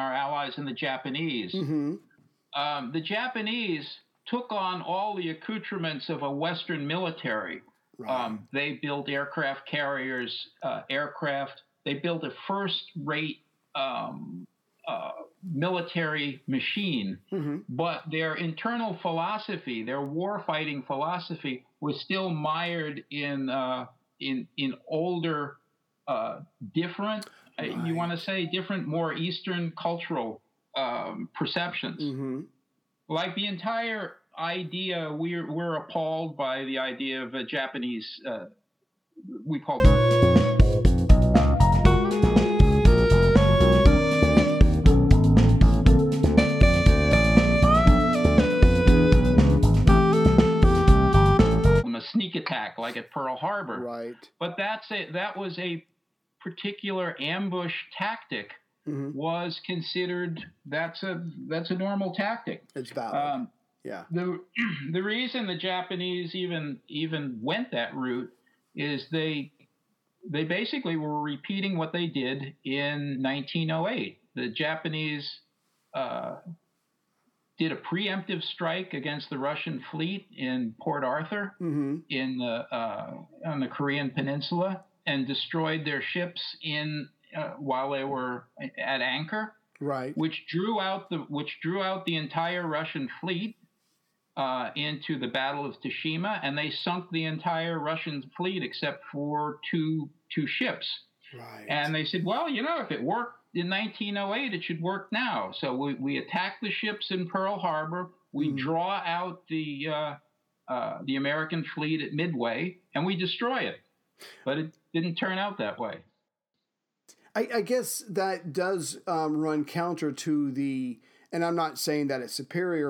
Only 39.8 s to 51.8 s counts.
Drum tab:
HH |x-xx--oxxxxx--xx|x-xx--oxxxxx--xx|x-xx-xoxx-xx-xox|xxxx-xoxx-xx--xx|
SD |--o-o-------o--o|--ooo-------o--o|--o-o-------o---|--ooo--o----o--o|
BD |o-----o-o-o-----|o-----o-o-------|o-----o-o-o---o-|o-----o-o-------|

HH |xxxx-xoxx-xx-xxx|x-xx--oxx-xx-xxx|
SD |----o-------o--o|---oo--o----o--o|
BD |o-----o-o-o-----|o-----o-o-------|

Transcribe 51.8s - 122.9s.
them a sneak attack, like at Pearl Harbor. Right. But that's a that was a particular ambush tactic. Mm-hmm. Was considered that's a that's a normal tactic. It's valid. Um, yeah. The the reason the Japanese even even went that route is they they basically were repeating what they did in 1908 the Japanese uh, did a preemptive strike against the Russian fleet in Port Arthur mm-hmm. in the, uh, on the Korean Peninsula and destroyed their ships in uh, while they were at anchor. Right. Which drew out the which drew out the entire Russian fleet uh, into the Battle of Tsushima, and they sunk the entire Russian fleet except for two two ships. Right. And they said, well, you know, if it worked in 1908, it should work now. So we, we attack the ships in Pearl Harbor. We mm. draw out the uh, uh, the American fleet at Midway, and we destroy it. But it didn't turn out that way. I, I guess that does um, run counter to the, and I'm not saying that it's superior,